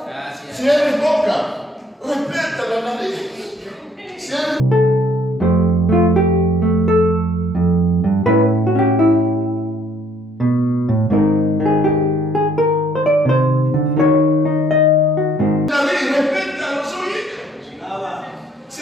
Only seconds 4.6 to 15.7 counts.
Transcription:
4.60 5.38 C3 medium
4.60 5.38 G3 soft
4.60 5.39 D4 soft
4.60 5.39 E4 medium
4.60 4.71 A#4 loud
4.71 5.31 A4 medium
5.40 7.54 F2 medium
5.40 5.88 A3 soft
5.40 6.16 G4 soft
5.40 5.90 C5 soft
5.89 6.62 A3 medium
5.89 6.05 F4 medium
6.16 6.85 G4 medium
6.62 8.23 A3 soft
6.88 8.27 A4 medium
7.55 8.04 F2 medium
8.04 8.25 G2 medium
8.26 10.87 A2 medium
8.26 8.74 C#4 soft
8.26 8.66 E4 soft
8.26 8.42 B4 loud
8.67 8.98 F#4 medium
8.75 11.08 C#4 medium
8.75 9.70 G4 medium
8.99 10.90 E4 medium
10.40 10.89 B2 medium
10.89 11.10 A2 medium
11.10 13.93 G#2 medium
11.10 11.59 D#3 soft
11.10 13.94 C4 soft
11.10 11.84 D#4 soft
11.10 11.65 A#4 soft
11.60 13.95 D#3 medium
11.66 12.34 G#4 medium
11.84 13.03 G4 medium
12.35 12.47 G#4 medium
12.58 12.95 A#4 medium
12.95 13.06 C5 medium
13.06 13.26 D5 medium
13.25 13.73 C3 medium
13.29 13.98 C5 medium
13.74 13.96 D3 medium
13.96 15.38 D#3 medium
13.96 14.44 D#4 soft
13.96 15.16 F#4 soft
13.96 14.69 C#5 medium
14.45 15.36 D#4 medium
14.71 15.69 D#5 medium
15.17 15.36 F#4 soft
15.39 15.69 G#2 medium
15.39 15.69 D#3 soft
15.39 15.69 C4 soft
15.39 15.69 F#4 soft

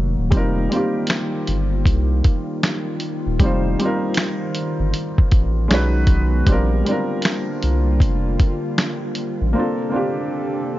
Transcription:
0.00 0.16 F1 loud
0.00 5.67 D#3 medium
0.00 0.29 F#3 medium
0.00 5.67 A#3 medium
0.00 0.29 F#4 medium
0.18 0.32 D#1 loud
0.31 0.68 F1 loud
0.31 0.64 G3 medium
0.31 5.67 G3 medium
0.31 0.65 C4 medium
0.31 0.66 D#4 medium
0.31 5.67 F4 medium
0.31 kick loud
0.31 closed hi-hat medium
0.36 0.66 F4 medium
0.36 0.67 A#4 loud
0.70 1.94 G3 medium
0.70 1.95 C4 medium
0.70 1.95 D#4 medium
0.70 closed hi-hat medium
0.74 1.96 F4 medium
0.74 1.97 G4 medium
1.07 finger snap loud
1.07 snare loud
1.07 closed hi-hat medium
1.47 1.84 G1 medium
1.47 closed hi-hat medium
1.85 2.22 C2 loud
1.85 kick loud
1.85 closed hi-hat medium
2.24 kick medium
2.24 closed hi-hat medium
2.63 finger snap medium
2.63 snare loud
2.63 closed hi-hat medium
3.00 closed hi-hat medium
3.27 3.39 D#1 loud
3.39 3.76 F1 loud
3.39 3.72 G3 medium
3.39 3.73 C4 medium
3.39 3.73 D#4 medium
3.39 kick loud
3.39 closed hi-hat medium
3.44 3.74 F4 medium
3.44 3.75 C5 medium
3.79 5.02 G3 medium
3.79 5.03 C4 medium
3.79 5.04 D#4 medium
3.79 closed hi-hat medium
3.84 5.05 F4 medium
3.84 5.06 A#4 loud
4.14 finger snap loud
4.14 snare loud
4.14 closed hi-hat medium
4.55 closed hi-hat medium
4.80 4.93 G1 medium
4.94 closed hi-hat medium
5.18 kick medium
5.32 5.68 A1 medium
5.32 kick medium
5.32 closed hi-hat medium
5.68 6.43 B1 loud
5.68 6.47 D#3 medium
5.68 6.34 G#3 medium
5.68 6.47 G#3 medium
5.68 6.47 B3 medium
5.68 6.35 C#4 medium
5.68 6.36 D#4 medium
5.68 6.47 F#4 medium
5.68 finger snap medium
5.68 snare loud
5.68 closed hi-hat medium
5.73 6.37 F#4 medium
5.73 6.38 B4 loud
6.07 kick medium
6.07 closed hi-hat medium
6.46 6.83 A#1 loud
6.46 9.52 D3 medium
6.46 6.79 G3 medium
6.46 9.52 G3 medium
6.46 9.52 A#3 medium
6.46 6.80 C4 medium
6.46 6.81 D4 medium
6.46 9.52 F4 medium
6.46 kick loud
6.46 closed hi-hat medium
6.51 6.82 F4 medium
6.51 6.82 A#4 loud
6.85 8.09 G3 medium
6.85 8.10 C4 medium
6.85 8.11 D4 medium
6.85 closed hi-hat medium
6.90 8.12 F4 medium
6.90 8.12 A#4 loud
7.22 finger snap loud
7.22 snare loud
7.22 closed hi-hat medium
7.63 7.99 C2 medium
7.63 closed hi-hat medium
8.00 8.37 F1 loud
8.00 kick medium
8.00 closed hi-hat medium
8.40 kick medium
8.40 closed hi-hat medium
8.78 finger snap medium
8.78 snare loud
8.78 closed hi-hat medium
9.15 closed hi-hat medium
9.41 9.55 A1 loud
9.53 10.79 C3 medium
9.53 9.86 A#3 medium
9.53 10.79 A#3 medium
9.53 9.87 C4 medium
9.53 10.79 D4 medium
9.53 9.88 D4 medium
9.53 10.79 A4 medium
9.58 9.89 F4 medium
9.58 9.90 A4 medium
9.89 10.79 A#3 medium
9.89 10.79 C4 medium
9.89 10.79 D4 medium
9.94 10.79 F4 medium
9.94 10.79 G4 loud

